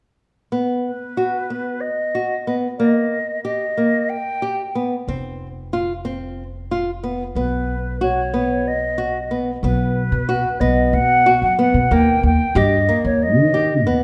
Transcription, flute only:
0.84 B4
1.80 D#5
2.78 D#5
3.44 D#5
4.09 G5
7.37 B4
8.01 C#5
8.67 D#5
9.64 B4
10.60 D#5
10.93 F#5
11.42 F#5
11.60 F#5
11.93 G5
12.25 G5
12.56 D#5
13.05 C#5
13.22 D#5

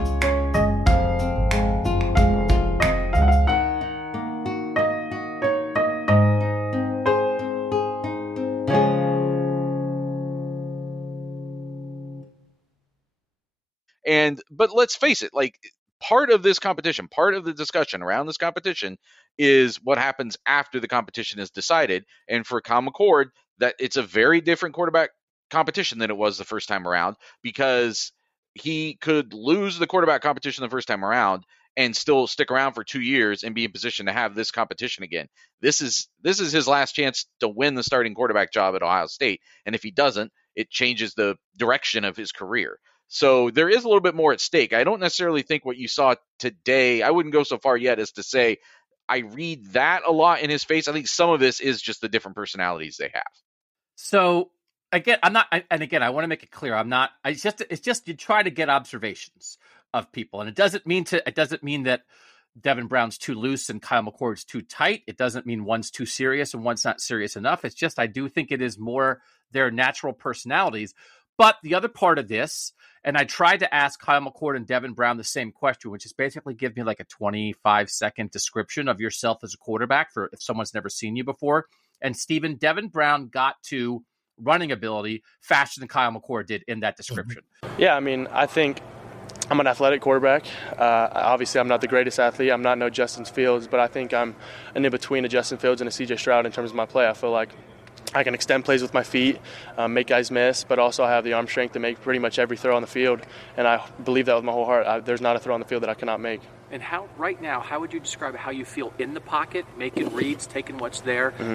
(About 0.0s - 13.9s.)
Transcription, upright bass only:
Already playing: C#2
0.55 F#1
0.86 F1
1.36 G#1
1.84 F#1
2.17 F1
2.83 F1
3.15 C#2

